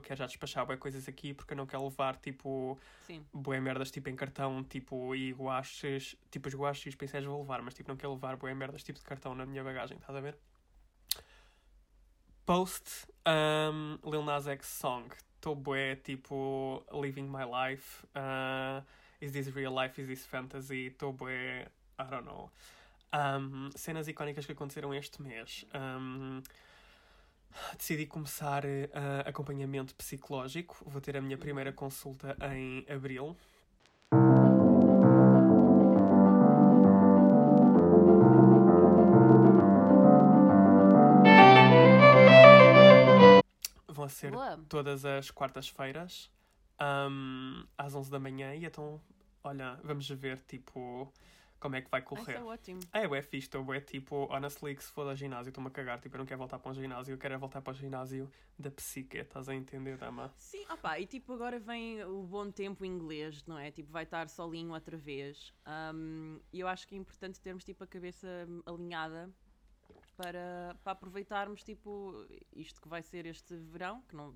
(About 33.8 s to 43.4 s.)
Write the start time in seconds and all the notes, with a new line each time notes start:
34.12 C2
34.29 G3 C4 E4
34.43 G3 C4 E4
34.59 G1
34.74 G3 C4 E4
34.88 G3 C4 E4
35.03 C2
35.18 G3 C4 E4
35.34 G3 C4 E4
35.49 G1
35.67 G3 C4 E4
35.81 G3 C4 E4
35.96 G2
36.11 G3 B3 D4
36.26 G3 B3 D4
36.41 D2
36.57 G3 B3 D4
36.71 G3 B3 D4
36.84 G2
37.01 G3 B3 D4
37.17 G3 B3 D4
37.32 D2
37.46 G3 B3 D4
37.62 G3 B3 D4
37.75 F2
37.91 G3 A3 F4
38.07 G3 A3 F4
38.21 C2
38.37 G3 A3 F4
38.51 G3 A3 F4
38.67 F2
38.82 G3 A3 F4
38.97 G3 A3 F4
39.12 C2
39.29 G3 A3 F4
39.44 G3 A3 F4
39.58 G2
39.75 G3 C4 D4
39.89 G3 C4 D4
40.03 D2
40.20 G3 D4
40.33 G3 C4 D4
40.49 G2
40.66 G3 B3 D4
40.79 G3 B3 D4
40.94 D2
41.10 G3 B3 D4
41.25 G3 B3 D4 A4
41.38 C3 G4
41.55 G3 A4
41.69 E4 B4
41.83 G3 C5
42.01 C3 D5
42.14 G3 C5
42.27 C3 E5
42.43 G3 D5
42.60 E4 C5
42.73 G3 D5
42.90 C3 C5
43.06 G3 C5
43.18 G2 B4
43.38 D3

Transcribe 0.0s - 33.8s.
quero já despachar bué coisas aqui porque eu não quero levar tipo Sim. bué merdas tipo em cartão tipo, e guaches. Tipo, os guaches e os pincéis vou levar, mas tipo, não quero levar bué merdas tipo de cartão na minha bagagem, estás a ver? Post um, Lil Nas X Song. Estou bué tipo Living My Life. uh, is this real life? Is this fantasy? Estou bué. I don't know. Um, cenas icónicas que aconteceram este mês. Um, decidi começar uh, acompanhamento psicológico. Vou ter a minha primeira consulta em abril.